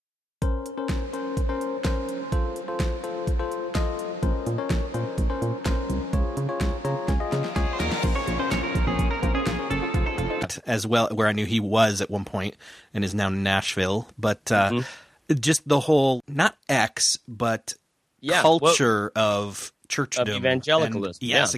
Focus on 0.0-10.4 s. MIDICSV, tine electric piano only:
0, 0, Header, 1, 2, 480
1, 0, Start_track
1, 0, Key_signature, -5, "minor"
1, 0, Tempo, 476190
1, 422, Time_signature, 4, 2, 24, 8
1, 10515, End_track
2, 0, Start_track
2, 0, Title_t, "Tine electric piano"
2, 0, Program_c, 0, 4
2, 422, Note_on_c, 0, 70, 71
2, 422, Note_on_c, 0, 72, 82
2, 423, Note_on_c, 0, 61, 77
2, 691, Note_off_c, 0, 61, 0
2, 691, Note_off_c, 0, 70, 0
2, 691, Note_off_c, 0, 72, 0
2, 782, Note_on_c, 0, 70, 72
2, 783, Note_on_c, 0, 61, 77
2, 783, Note_on_c, 0, 72, 83
2, 1051, Note_off_c, 0, 61, 0
2, 1051, Note_off_c, 0, 70, 0
2, 1051, Note_off_c, 0, 72, 0
2, 1142, Note_on_c, 0, 72, 86
2, 1143, Note_on_c, 0, 61, 75
2, 1143, Note_on_c, 0, 70, 68
2, 1411, Note_off_c, 0, 61, 0
2, 1411, Note_off_c, 0, 70, 0
2, 1411, Note_off_c, 0, 72, 0
2, 1503, Note_on_c, 0, 61, 81
2, 1503, Note_on_c, 0, 70, 72
2, 1503, Note_on_c, 0, 72, 88
2, 1771, Note_off_c, 0, 70, 0
2, 1771, Note_off_c, 0, 72, 0
2, 1772, Note_off_c, 0, 61, 0
2, 1861, Note_on_c, 0, 61, 79
2, 1861, Note_on_c, 0, 70, 74
2, 1861, Note_on_c, 0, 72, 86
2, 2220, Note_off_c, 0, 61, 0
2, 2220, Note_off_c, 0, 70, 0
2, 2220, Note_off_c, 0, 72, 0
2, 2341, Note_on_c, 0, 72, 86
2, 2342, Note_on_c, 0, 65, 75
2, 2342, Note_on_c, 0, 69, 71
2, 2611, Note_off_c, 0, 65, 0
2, 2611, Note_off_c, 0, 69, 0
2, 2611, Note_off_c, 0, 72, 0
2, 2703, Note_on_c, 0, 65, 79
2, 2703, Note_on_c, 0, 69, 70
2, 2703, Note_on_c, 0, 72, 87
2, 2971, Note_off_c, 0, 65, 0
2, 2971, Note_off_c, 0, 69, 0
2, 2971, Note_off_c, 0, 72, 0
2, 3060, Note_on_c, 0, 69, 69
2, 3061, Note_on_c, 0, 65, 75
2, 3061, Note_on_c, 0, 72, 83
2, 3330, Note_off_c, 0, 65, 0
2, 3330, Note_off_c, 0, 69, 0
2, 3330, Note_off_c, 0, 72, 0
2, 3420, Note_on_c, 0, 65, 81
2, 3421, Note_on_c, 0, 69, 76
2, 3421, Note_on_c, 0, 72, 89
2, 3690, Note_off_c, 0, 65, 0
2, 3690, Note_off_c, 0, 69, 0
2, 3690, Note_off_c, 0, 72, 0
2, 3778, Note_on_c, 0, 69, 76
2, 3779, Note_on_c, 0, 65, 80
2, 3779, Note_on_c, 0, 75, 89
2, 4139, Note_off_c, 0, 65, 0
2, 4139, Note_off_c, 0, 69, 0
2, 4139, Note_off_c, 0, 75, 0
2, 4260, Note_on_c, 0, 61, 79
2, 4260, Note_on_c, 0, 72, 88
2, 4261, Note_on_c, 0, 70, 74
2, 4530, Note_off_c, 0, 61, 0
2, 4530, Note_off_c, 0, 70, 0
2, 4530, Note_off_c, 0, 72, 0
2, 4620, Note_on_c, 0, 61, 77
2, 4620, Note_on_c, 0, 70, 75
2, 4620, Note_on_c, 0, 73, 86
2, 4890, Note_off_c, 0, 61, 0
2, 4890, Note_off_c, 0, 70, 0
2, 4890, Note_off_c, 0, 73, 0
2, 4980, Note_on_c, 0, 70, 70
2, 4981, Note_on_c, 0, 61, 77
2, 4981, Note_on_c, 0, 72, 84
2, 5250, Note_off_c, 0, 61, 0
2, 5250, Note_off_c, 0, 70, 0
2, 5250, Note_off_c, 0, 72, 0
2, 5339, Note_on_c, 0, 61, 85
2, 5340, Note_on_c, 0, 70, 75
2, 5340, Note_on_c, 0, 72, 92
2, 5609, Note_off_c, 0, 61, 0
2, 5610, Note_off_c, 0, 70, 0
2, 5610, Note_off_c, 0, 72, 0
2, 5701, Note_on_c, 0, 61, 79
2, 5701, Note_on_c, 0, 70, 74
2, 5701, Note_on_c, 0, 72, 87
2, 6060, Note_off_c, 0, 61, 0
2, 6060, Note_off_c, 0, 70, 0
2, 6060, Note_off_c, 0, 72, 0
2, 6180, Note_on_c, 0, 65, 77
2, 6180, Note_on_c, 0, 73, 84
2, 6181, Note_on_c, 0, 68, 75
2, 6450, Note_off_c, 0, 65, 0
2, 6450, Note_off_c, 0, 68, 0
2, 6450, Note_off_c, 0, 73, 0
2, 6539, Note_on_c, 0, 65, 81
2, 6539, Note_on_c, 0, 68, 70
2, 6540, Note_on_c, 0, 73, 89
2, 6809, Note_off_c, 0, 68, 0
2, 6810, Note_off_c, 0, 65, 0
2, 6810, Note_off_c, 0, 73, 0
2, 6901, Note_on_c, 0, 73, 84
2, 6902, Note_on_c, 0, 68, 70
2, 6902, Note_on_c, 0, 82, 68
2, 6903, Note_on_c, 0, 65, 76
2, 7125, Note_off_c, 0, 82, 0
2, 7141, Note_on_c, 0, 80, 70
2, 7171, Note_off_c, 0, 65, 0
2, 7171, Note_off_c, 0, 68, 0
2, 7171, Note_off_c, 0, 73, 0
2, 7260, Note_on_c, 0, 65, 81
2, 7261, Note_on_c, 0, 68, 76
2, 7261, Note_on_c, 0, 75, 92
2, 7365, Note_off_c, 0, 80, 0
2, 7381, Note_on_c, 0, 77, 68
2, 7530, Note_off_c, 0, 65, 0
2, 7530, Note_off_c, 0, 68, 0
2, 7530, Note_off_c, 0, 75, 0
2, 7605, Note_off_c, 0, 77, 0
2, 7619, Note_on_c, 0, 65, 83
2, 7619, Note_on_c, 0, 68, 77
2, 7619, Note_on_c, 0, 73, 90
2, 7619, Note_on_c, 0, 75, 70
2, 7979, Note_off_c, 0, 65, 0
2, 7979, Note_off_c, 0, 68, 0
2, 7979, Note_off_c, 0, 73, 0
2, 8067, Note_off_c, 0, 75, 0
2, 8100, Note_on_c, 0, 61, 68
2, 8100, Note_on_c, 0, 70, 67
2, 8100, Note_on_c, 0, 72, 79
2, 8370, Note_off_c, 0, 61, 0
2, 8370, Note_off_c, 0, 70, 0
2, 8370, Note_off_c, 0, 72, 0
2, 8460, Note_on_c, 0, 70, 65
2, 8460, Note_on_c, 0, 72, 78
2, 8461, Note_on_c, 0, 61, 70
2, 8819, Note_off_c, 0, 70, 0
2, 8819, Note_off_c, 0, 72, 0
2, 8820, Note_off_c, 0, 61, 0
2, 8942, Note_on_c, 0, 70, 67
2, 8943, Note_on_c, 0, 61, 73
2, 8943, Note_on_c, 0, 73, 80
2, 9211, Note_off_c, 0, 61, 0
2, 9211, Note_off_c, 0, 70, 0
2, 9212, Note_off_c, 0, 73, 0
2, 9302, Note_on_c, 0, 72, 78
2, 9303, Note_on_c, 0, 61, 72
2, 9303, Note_on_c, 0, 70, 67
2, 9571, Note_off_c, 0, 61, 0
2, 9571, Note_off_c, 0, 70, 0
2, 9571, Note_off_c, 0, 72, 0
2, 9663, Note_on_c, 0, 70, 66
2, 9663, Note_on_c, 0, 73, 80
2, 9664, Note_on_c, 0, 61, 75
2, 9931, Note_off_c, 0, 70, 0
2, 9932, Note_off_c, 0, 61, 0
2, 9932, Note_off_c, 0, 73, 0
2, 10024, Note_on_c, 0, 65, 71
2, 10024, Note_on_c, 0, 69, 63
2, 10024, Note_on_c, 0, 72, 79
2, 10292, Note_off_c, 0, 65, 0
2, 10292, Note_off_c, 0, 69, 0
2, 10292, Note_off_c, 0, 72, 0
2, 10384, Note_on_c, 0, 69, 67
2, 10385, Note_on_c, 0, 65, 72
2, 10385, Note_on_c, 0, 72, 78
2, 10515, Note_off_c, 0, 65, 0
2, 10515, Note_off_c, 0, 69, 0
2, 10515, Note_off_c, 0, 72, 0
2, 10515, End_track
0, 0, End_of_file